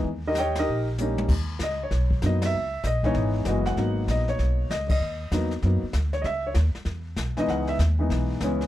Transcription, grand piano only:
X:1
M:4/4
L:1/8
Q:"Swing" 1/4=194
K:G#m
V:1 name="Grand piano"
z [D=GAd] [Gcd=g] [DGAd]2 z3 | z2 d c3 d e- | e2 d c3 d f- | f2 d c3 d [=d^d]- |
[=d^d]2 z4 z c | [de] c z4 z d | f e z6 |]
V:2 name="Grand piano"
z6 [=G,A,CD]2 | z6 [F,A,B,D]2 | z3 [E,G,B,D]3 [E,G,B,F]2 | [F,A,B,D]4- [F,A,B,D] z3 |
z2 [F,A,B,D] z [F,A,B,D] z3 | z6 z [E,G,B,D]- | [E,G,B,D]2 z [E,G,B,D]3 [E,G,B,C]2 |]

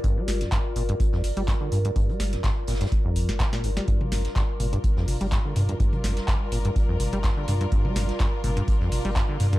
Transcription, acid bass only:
X:1
M:4/4
L:1/16
Q:"Swing 16ths" 1/4=125
K:Gm
V:1 name="Acid bass" clef=bass
G,, G,2 F,, G,, z B,, G,, z F,, z G, G,, D, G,, G,, | G,, G,2 F,, G,, z B,, G,, z F,,2 A,, B,, B,, G,, G, | G,, G, F,, z G,, z B,, G,, z F,, z G, G,, D, G,, G,, | G,, G, F,, z G,, z B,, G,, z F,, z G, G,, D, G,, G,, |
G,, G, F,, z G,, z B,, G,, z F,, z G, G,, D, G,, G,, |]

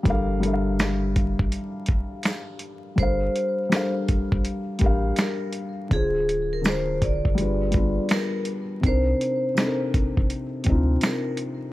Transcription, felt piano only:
X:1
M:4/4
L:1/16
Q:"Swing 16ths" 1/4=82
K:Cdor
V:1 name="Felt piano"
[G,DABf]2 [G,DAB=ef]6 z8 | [K:Gm] [G,DABf]3 z [G,DABf]4 z2 [G,DGBf]4 z2 | [D,DF_Ac]3 z [D,DFAB]4 [G,DFA=B]2 [G,=B,DFA]4 z2 | [C,CDEB]3 z [C,CDEAB]4 z2 [C,CDEF]4 z2 |]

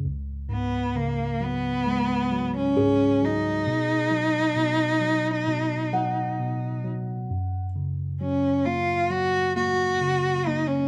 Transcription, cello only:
X:1
M:4/4
L:1/16
Q:1/4=66
K:F#
V:1 name="Cello"
z2 B,2 A,2 B,4- B, C3 D2- | D12- D2 z2 | z4 C2 E2 F2 F4 D C |]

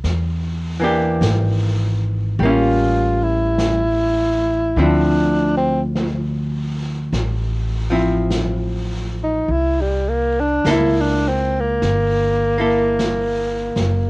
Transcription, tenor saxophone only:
X:1
M:4/4
L:1/16
Q:"Swing" 1/4=51
K:C
V:1 name="Tenor saxophone"
z8 F2 E6 | D2 C2 z8 z3 _E | E G, _B, D E D C B,8- B, |]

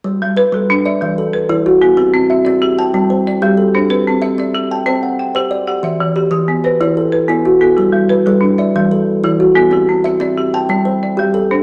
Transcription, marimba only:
X:1
M:12/8
L:1/8
Q:3/8=124
K:G
V:1 name="Marimba"
z2 B A2 e3 B3 A | G2 e d2 a3 d3 c | B2 e d2 a3 g3 f | e2 G F2 c3 B3 A |
G2 B A2 e3 z3 A | G2 e d2 a3 d3 c |]
V:2 name="Marimba"
z G,2 z D2 G, z2 E,2 B,- | B, C2 z G2 C z2 G,2 D- | D C2 z G2 C2 z G2 G- | G E,2 z B,2 E,2 z B,2 B,- |
B, G,2 z D2 G, z2 E,2 B,- | B, C2 z G2 C z2 G,2 D |]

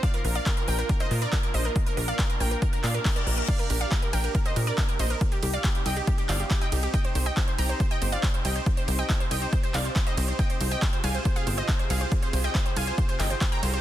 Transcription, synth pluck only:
X:1
M:4/4
L:1/16
Q:1/4=139
K:Fdor
V:1 name="Synth pluck"
[df] B B [df] B B [Bg] B B [ce] B [Bd] B B [ce] B | z B B [df] B B [Bg] B B B [df] B B [Bd] B B | [df] B B [df] B B [Bg] B B [ce] B [Bd] B B [ce] B | z G G [df] G G [eg] G G G [df] G G [eg] G G |
[eg] c c [eg] c c [gb] c c [eg] c [df] c c [eg] c | z c c [eg] c c [eg] c c c [df] c c [ce] c c | [eg] c c [eg] c c [fa] c c [Af] c [ce] c c [Af] c | z c c [eg] c c [fa] c c c [eg] c c [gb] c c |]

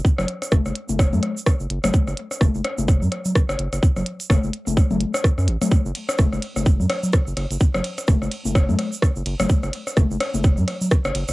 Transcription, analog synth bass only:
X:1
M:4/4
L:1/16
Q:"Swing 16ths" 1/4=127
K:F#m
V:1 name="Analog synth bass" clef=bass
z F,,, z2 F,,, F,,, z F,,,2 F,, z3 F,,, F,,, F,,, | z F,,, z2 F,,, F,,, z F,,,2 F,, z3 F,,, F,,, F,,, | z F,,, z2 F,,, F,,, z F,,, z F,,, z3 F,, A,,, z | z F,,, z2 F,,, F,,, z F,,,2 F,, z3 F,,, F,,, F,,, |
z F,,, z2 F,,, F,,, z F,,,2 F,, z3 F,,, F,,, F,,, | z F,,, z2 F,,, F,,, z F,,,2 F,, z3 F,,, F,,, F,,, |]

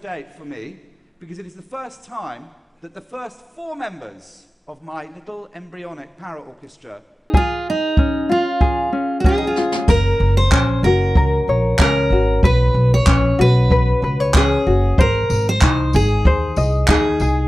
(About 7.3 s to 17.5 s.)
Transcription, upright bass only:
X:1
M:4/4
L:1/8
Q:1/4=94
K:Gblyd
V:1 name="Upright bass" clef=bass
z8 | G,,, G,,, B,,, G,,, D,, B,,, D,, A,,, | _C,, C,, B,,, C,,2 D,,2 G,,, | A,,, A,,, C,, A,,, E,, C,, E,, C,, |]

